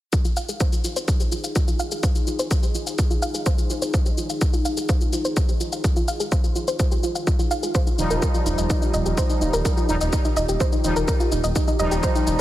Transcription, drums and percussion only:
0.13 kick, shaker
0.25 shaker
0.37 shaker
0.49 shaker
0.60 kick, shaker
0.72 shaker
0.84 shaker
0.96 shaker
1.08 kick, shaker
1.20 shaker
1.32 shaker
1.44 shaker
1.56 kick, shaker
1.68 shaker
1.79 shaker
1.91 shaker
2.03 kick, shaker
2.15 shaker
2.27 shaker
2.39 shaker
2.51 kick, shaker
2.63 shaker
2.75 shaker
2.87 shaker
2.99 kick, shaker
3.11 shaker
3.22 shaker
3.34 shaker
3.46 kick, shaker
3.58 shaker
3.70 shaker
3.82 shaker
3.94 kick, shaker
4.06 shaker
4.18 shaker
4.30 shaker
4.41 kick, shaker
4.53 shaker
4.65 shaker
4.77 shaker
4.89 kick, shaker
5.01 shaker
5.13 shaker
5.25 shaker
5.37 kick, shaker
5.49 shaker
5.60 shaker
5.72 shaker
5.84 kick, shaker
5.96 shaker
6.08 shaker
6.20 shaker
6.32 kick, shaker
6.44 shaker
6.56 shaker
6.68 shaker
6.79 kick, shaker
6.92 shaker
7.03 shaker
7.15 shaker
7.27 kick, shaker
7.39 shaker
7.51 shaker
7.63 shaker
7.75 kick, shaker
7.87 shaker
7.99 shaker
8.11 shaker
8.22 kick, shaker
8.34 shaker
8.46 shaker
8.58 shaker
8.70 kick, shaker
8.82 shaker
8.94 shaker
9.06 shaker
9.18 kick, shaker
9.30 shaker
9.41 shaker
9.53 shaker
9.65 kick, shaker
9.77 shaker
9.89 shaker
10.01 shaker
10.13 kick, shaker
10.25 shaker
10.37 shaker
10.49 shaker
10.60 kick, shaker
10.72 shaker
10.84 shaker
10.96 shaker
11.08 kick, shaker
11.20 shaker
11.32 shaker
11.44 shaker
11.56 kick, shaker
11.68 shaker
11.79 shaker
11.92 shaker
12.03 kick, shaker
12.15 shaker
12.27 shaker

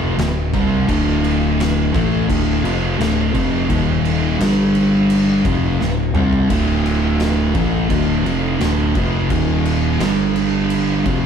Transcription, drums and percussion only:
0.19 snare, crash
0.54 kick, crash
0.89 kick, crash
1.24 crash
1.60 snare, crash
1.94 kick, crash
2.30 kick, crash
2.65 crash
3.01 snare, crash
3.35 kick, crash
3.70 kick, crash
4.05 crash
4.40 snare, crash
4.75 crash
5.10 crash
5.45 kick, crash
5.81 snare
6.15 mid tom
6.33 floor tom
6.50 kick, crash
6.86 crash
7.20 snare, crash
7.55 kick, crash
7.90 kick, crash
8.26 crash
8.60 snare, crash
8.95 kick, crash
9.30 kick, crash
9.65 crash
10.00 snare, crash
10.36 crash
10.70 crash
11.05 kick, crash

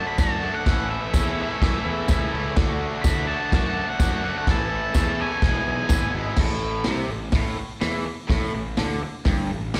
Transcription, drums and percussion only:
0.18 kick, snare, tambourine, crash
0.66 kick, snare, crash
1.14 kick, snare, tambourine, crash
1.62 kick, snare, crash
2.08 kick, snare, tambourine, crash
2.56 kick, snare, crash
3.04 kick, snare, tambourine, crash
3.52 kick, snare, crash
4.00 kick, snare, tambourine, crash
4.47 kick, snare, crash
4.94 kick, snare, tambourine, crash
5.42 kick, snare, crash
5.89 kick, snare, tambourine, crash
6.37 kick, snare, crash
6.84 snare, open hi-hat
7.32 kick, snare, open hi-hat
7.81 snare, open hi-hat
8.30 kick, snare, open hi-hat
8.77 snare, open hi-hat
9.25 kick, snare, open hi-hat
9.74 snare, open hi-hat

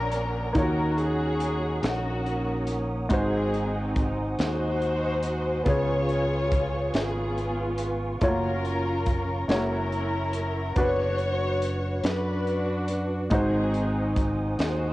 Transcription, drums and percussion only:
0.12 closed hi-hat
0.55 kick, closed hi-hat
0.98 closed hi-hat
1.40 closed hi-hat
1.83 snare, closed hi-hat
2.26 closed hi-hat
2.67 closed hi-hat
3.10 kick, closed hi-hat
3.54 closed hi-hat
3.96 kick, closed hi-hat
4.39 snare, closed hi-hat
4.82 closed hi-hat
5.23 closed hi-hat
5.66 kick, closed hi-hat
6.09 closed hi-hat
6.52 kick, closed hi-hat
6.94 snare, closed hi-hat
7.38 closed hi-hat
7.78 closed hi-hat
8.21 kick, closed hi-hat
8.65 closed hi-hat
9.06 kick, closed hi-hat
9.49 snare, closed hi-hat
9.92 closed hi-hat
10.33 closed hi-hat
10.76 kick, closed hi-hat
11.18 closed hi-hat
11.62 closed hi-hat
12.04 snare, closed hi-hat
12.47 closed hi-hat
12.88 closed hi-hat
13.31 kick, closed hi-hat
13.74 closed hi-hat
14.16 kick, closed hi-hat
14.59 snare, closed hi-hat

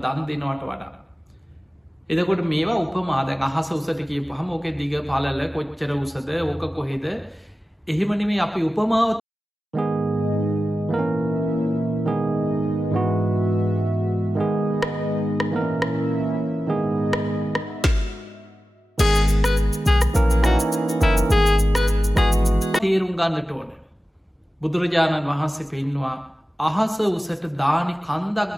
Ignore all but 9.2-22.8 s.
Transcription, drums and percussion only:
14.82 cross-stick
15.40 cross-stick
15.82 cross-stick
17.13 cross-stick
17.55 cross-stick
17.84 kick, snare
18.99 crash, shaker
19.15 shaker
19.28 shaker
19.44 cross-stick, shaker
19.57 shaker
19.73 shaker
19.86 shaker
20.01 cross-stick, shaker
20.15 shaker
20.30 shaker
20.44 cross-stick, shaker
20.60 shaker
20.72 shaker
20.89 shaker
21.01 shaker
21.17 shaker
21.30 shaker
21.46 shaker
21.59 shaker
21.75 cross-stick, shaker
21.88 shaker
22.04 shaker
22.17 cross-stick, shaker
22.32 shaker
22.46 shaker
22.61 shaker
22.74 cross-stick, shaker

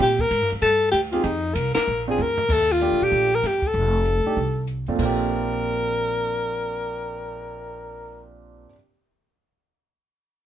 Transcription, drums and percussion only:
0.19 kick
0.31 kick, hi-hat pedal, ride
0.50 ride
0.62 kick, ride
0.93 kick, hi-hat pedal, ride
1.12 ride
1.24 kick, ride
1.55 kick, hi-hat pedal, ride
1.75 snare, ride
2.18 floor tom, hi-hat pedal
2.38 floor tom
2.49 kick, crash
2.81 closed hi-hat
3.00 open hi-hat
3.12 kick, open hi-hat
3.43 snare, closed hi-hat
3.62 kick, open hi-hat
3.73 kick, open hi-hat
4.05 closed hi-hat
4.25 open hi-hat
4.36 kick, open hi-hat
4.67 closed hi-hat
4.86 open hi-hat
4.99 kick, crash
5.18 cymbal swell

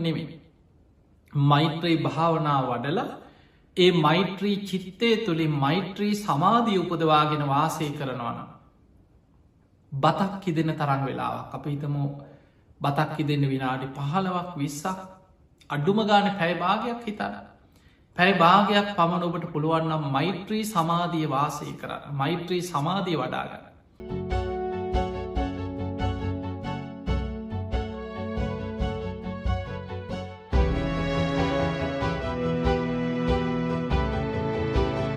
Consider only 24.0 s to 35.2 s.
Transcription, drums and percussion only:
24.31 taiko
24.94 taiko
25.36 taiko
26.00 taiko
27.07 taiko
27.73 taiko
28.37 taiko
28.80 taiko
29.45 taiko
30.53 taiko
31.39 taiko
32.01 taiko
32.64 taiko
33.28 taiko
33.91 taiko
34.75 taiko

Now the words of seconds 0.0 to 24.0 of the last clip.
නෙමෙයි. මෛත්‍රී භාවනා වඩලා ඒ මෛත්‍රී චිත්තය තුළින් මෛත්‍රී සමාධී උපදවාගෙන වාසය කරනවන. බතක් කිදෙන තරන් වෙලාවක් අප හිතමු බතක් කිදෙන්න විනාඩි පහලවක් විස්සක් අඩුම ගාන පැයිභාගයක් හිතන්න. පැයි භාගයක් පමණ ඔබට පුළුවන්නම් මෛත්‍රී සමාධිය වාසය කරන්න මෛත්‍රී සමාධී වඩාගන්න.